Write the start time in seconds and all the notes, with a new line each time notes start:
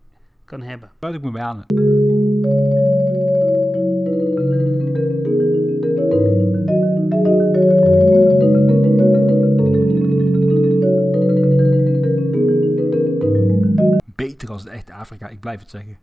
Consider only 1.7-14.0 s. Already playing: F#2 G#3
1.77 C#3 G#4
2.10 G#3
2.44 C#3 C#5
2.51 C#5
2.58 C#5
2.65 C#5
2.71 C#5
2.77 F#3 C#5
2.86 C#5
2.93 C#5
3.00 C#5
3.07 F#4 C#5
3.15 C#5
3.21 C#5
3.28 C#5
3.35 C#5
3.41 E4 C#5
3.48 C#5
3.55 C#5
3.63 C#5
3.74 F#3 E4 C#5
4.06 D#4 E4 B4
4.13 D#4 B4
4.20 D#4 B4
4.26 D#4 B4
4.33 D#4 B4
4.37 C#3 B4
4.44 D#4 B4
4.51 E3 D#4 B4
4.59 D#4 B4
4.66 D#4 B4
4.74 B4
4.80 C#4 B4
4.87 B4
4.95 E3 C#4 A#4
5.10 C#4
5.25 B3 D#4 G#4
5.40 E3
5.54 D#4
5.69 C#4
5.83 E3 C#4 A#4
5.97 C#4 E4 C#5
6.11 G#2 D#4 B4
6.26 F#3
6.40 D#4
6.54 D#3
6.68 F#3 F#4 D#5
6.83 D#3
6.97 D#4
7.11 F#3 G#4 E5
7.25 D#4 F#4 D#5
7.40 D#3
7.54 F#3 F#4 C#5
7.62 F#4 C#5
7.69 D#3 F#4 C#5
7.78 F#4 C#5
7.83 F#2 F#4 C#5
7.93 F#4 C#5
7.98 G#3 F#4 C#5
8.08 F#4 C#5
8.12 A#3 C#5
8.16 F#4
8.22 F#4 C#5
8.27 C#3 C#5
8.32 F#4
8.41 G#3 D#4 B4
8.55 C#3
8.69 A#3 C#4 A#4
8.84 G#3 D#4 B4
8.99 A#3 F#4 C#5
9.14 C#3 C#4 A#4
9.29 G#3 D#4 B4
9.44 C#3
9.59 F#2 C#4 A4
9.66 C#4 A4
9.73 F#3 C#4 A4
9.81 C#4 A4
9.88 C#4 D#4 A4
9.95 C#4 A4
10.02 C#3 C#4 A4
10.10 C#4 A4
10.18 F#3 C#4 A4
10.26 C#4 A4
10.34 C#3 C#4 A4
10.41 C#4 A4
10.48 C#4 D#4 A4
10.56 C#4 A4
10.63 F#3 C#4 A4
10.71 C#4 A4
10.82 D#4 F#4 C#5
10.98 C#3
11.14 F#3 D#4 B4
11.22 D#4 B4
11.29 C#3 D#4 B4
11.37 D#4 B4
11.44 C#3 D#4 B4
11.51 D#4 B4
11.59 E3 D#4 B4
11.65 D#4 B4
11.73 D#4 B4
11.79 B4
11.87 C#4 B4
11.95 B4
12.04 E3 C#4 A#4
12.18 C#4
12.33 B3 D#4 G#4
12.48 E3
12.63 D#4
12.78 C#4 D#4 B4
12.93 E3 C#4 A#4
13.07 C#4
13.21 G#2 D#4 B4
13.35 F#3
13.50 G#3
13.64 D#3
13.78 F#3 F#4 D#5
13.93 D#3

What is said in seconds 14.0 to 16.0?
Beter als het echte Afrika, ik blijf het zeggen.